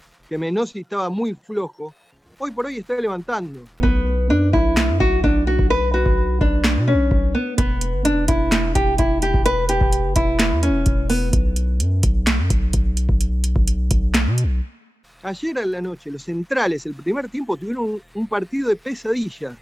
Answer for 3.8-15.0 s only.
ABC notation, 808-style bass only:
X:1
M:4/4
L:1/16
Q:1/4=128
K:Bm
V:1 name="808-style bass" clef=bass
B,,,4 F,,2 B,,,3 F,, B,,,2 B,,,3 B,,,- | B,,,3 B,,,3 B,,,3 B,,3/2 B,,,3/2 B,,,2 z2 | E,,,3 G,,,3/2 E,,,3/2 E,,,4 E,,,2 E,,,3 E,,,- | E,,,3 E,,,2 F,,, E,,,3 E,,3/2 E,,,3/2 E,,,4 |
B,,,4 F,,2 B,,,3 F,, B,,,2 B,,,3 B,,,- | B,,,3 B,,,3 B,,,3 B,,3/2 B,,,3/2 z4 |]